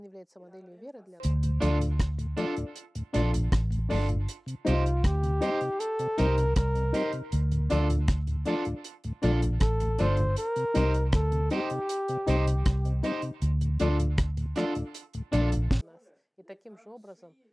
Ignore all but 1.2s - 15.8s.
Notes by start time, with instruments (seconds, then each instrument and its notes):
1.23 fingered electric bass D2, closed hi-hat
1.43 tonewheel organ D2 A2, closed hi-hat
1.60 fingered electric bass D2, tonewheel organ F3 A3 D4, grand piano D4 F4 A4 D5, clean electric guitar D4 F4 A4, closed hi-hat
1.80 tonewheel organ D2 A2, closed hi-hat
2.00 kick, cross-stick, closed hi-hat
2.18 tonewheel organ D2 A2, closed hi-hat
2.36 tonewheel organ F3 A3 D4, grand piano D4 F4 A4 D5, clean electric guitar D4 F4 A4, closed hi-hat
2.56 tonewheel organ D2 A2, grand piano A4 D5, closed hi-hat
2.76 closed hi-hat
2.95 tonewheel organ D2 A2, closed hi-hat
3.13 fingered electric bass A#1, tonewheel organ F3 A3 D4, grand piano D4 F4 A4 D5, clean electric guitar D4 F4 A4, closed hi-hat
3.33 tonewheel organ D2 A2, muted clean electric guitar stroke, closed hi-hat
3.52 fingered electric bass A1, kick, cross-stick, closed hi-hat
3.71 tonewheel organ D2 A2, closed hi-hat
3.89 fingered electric bass G1, tonewheel organ F3 A3 D4, grand piano D4 F4 A4 D5, clean electric guitar D4 F4 A4, open hi-hat
4.09 tonewheel organ D2 A2, closed hi-hat
4.28 closed hi-hat
4.46 tonewheel organ C3, closed hi-hat
4.65 fingered electric bass C2, tonewheel organ G3 C4 D#4, grand piano D#4 G4 C5 D#5, clean electric guitar D#4 G4 C5, flugelhorn F4, closed hi-hat
4.86 closed hi-hat
5.04 fingered electric bass D2, flugelhorn G4, kick, cross-stick, closed hi-hat
5.23 tonewheel organ C3, closed hi-hat
5.41 tonewheel organ G3 C4 D#4, grand piano D#4 G4 C5 D#5, clean electric guitar D#4 G4 C5, closed hi-hat
5.61 tonewheel organ C3, closed hi-hat
5.80 flugelhorn A4, closed hi-hat
5.99 tonewheel organ C3, grand piano C5 D#5, closed hi-hat
6.18 fingered electric bass C2, tonewheel organ G3 C4 D#4, grand piano D#4 G4 C5 D#5, clean electric guitar D#4 G4 C5, flugelhorn A#4, closed hi-hat
6.38 tonewheel organ C3, closed hi-hat
6.56 fingered electric bass C2, flugelhorn A#4, kick, cross-stick, closed hi-hat
6.75 tonewheel organ C3, grand piano C5 D#5, closed hi-hat
6.93 tonewheel organ G3 C4 D#4, grand piano D#4 G4 C5 D#5, clean electric guitar D#4 G4 C5, closed hi-hat
7.12 tonewheel organ C3, closed hi-hat
7.32 fingered electric bass D2, closed hi-hat
7.52 tonewheel organ D2 A2, closed hi-hat
7.70 fingered electric bass D2, tonewheel organ F3 A3 D4, grand piano D4 F4 A4 D5, clean electric guitar D4 F4 A4, closed hi-hat
7.90 tonewheel organ D2 A2, closed hi-hat
8.08 kick, cross-stick, closed hi-hat
8.27 tonewheel organ D2 A2, closed hi-hat
8.45 tonewheel organ F3 A3 D4, grand piano D4 F4 A4 D5, clean electric guitar D4 F4 A4, closed hi-hat
8.65 tonewheel organ D2 A2, grand piano A4 D5, closed hi-hat
8.84 closed hi-hat
9.04 tonewheel organ D2 A2, closed hi-hat
9.22 fingered electric bass A#1, tonewheel organ F3 A3 D4, grand piano D4 F4 A4 D5, clean electric guitar D4 F4 A4, closed hi-hat
9.42 tonewheel organ D2 A2, muted clean electric guitar stroke, closed hi-hat
9.60 fingered electric bass A1, flugelhorn A4, kick, cross-stick, closed hi-hat
9.80 tonewheel organ D2 A2, muted clean electric guitar stroke, closed hi-hat
9.98 fingered electric bass G1, tonewheel organ F3 A3 D4, grand piano D4 F4 A4 D5, clean electric guitar D4 F4 A4, flugelhorn C5, closed hi-hat
10.17 tonewheel organ D2 A2, closed hi-hat
10.37 flugelhorn A#4, closed hi-hat
10.56 tonewheel organ C3, closed hi-hat
10.74 fingered electric bass C2, tonewheel organ G3 C4 D#4, grand piano D#4 G4 C5 D#5, clean electric guitar D#4 G4 C5, closed hi-hat
10.94 closed hi-hat
11.12 fingered electric bass D2, flugelhorn A4, kick, cross-stick, closed hi-hat
11.32 tonewheel organ C3, closed hi-hat
11.50 tonewheel organ G3 C4 D#4, grand piano D#4 G4 C5 D#5, clean electric guitar D#4 G4 C5, flugelhorn G4, closed hi-hat
11.70 tonewheel organ C3, closed hi-hat
11.89 closed hi-hat
12.08 tonewheel organ C3, grand piano C5 D#5, closed hi-hat
12.26 fingered electric bass C2, tonewheel organ G3 C4 D#4, grand piano D#4 G4 C5 D#5, clean electric guitar D#4 G4 C5, closed hi-hat
12.47 tonewheel organ C3, closed hi-hat
12.66 fingered electric bass C2, kick, cross-stick, closed hi-hat
12.85 tonewheel organ C3, grand piano C5 D#5, closed hi-hat
13.03 tonewheel organ G3 C4 D#4, grand piano D#4 G4 C5 D#5, clean electric guitar D#4 G4 C5, closed hi-hat
13.22 tonewheel organ C3, closed hi-hat
13.42 fingered electric bass D2, closed hi-hat
13.61 tonewheel organ D2 A2, closed hi-hat
13.80 fingered electric bass D2, tonewheel organ F3 A3 D4, grand piano D4 F4 A4 D5, clean electric guitar D4 F4 A4, closed hi-hat
13.99 tonewheel organ D2 A2, closed hi-hat
14.18 kick, cross-stick, closed hi-hat
14.37 tonewheel organ D2 A2, closed hi-hat
14.56 tonewheel organ F3 A3 D4, grand piano D4 F4 A4 D5, clean electric guitar D4 F4 A4, cross-stick, closed hi-hat
14.75 tonewheel organ D2 A2, grand piano A4 D5, closed hi-hat
14.94 closed hi-hat
15.14 tonewheel organ D2 A2, closed hi-hat
15.32 fingered electric bass A#1, tonewheel organ F3 A3 D4, grand piano D4 F4 A4 D5, clean electric guitar D4 F4 A4, closed hi-hat
15.52 tonewheel organ D2 A2, muted clean electric guitar stroke, closed hi-hat
15.71 fingered electric bass A1, kick, snare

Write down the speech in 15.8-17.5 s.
нас. И таким же образом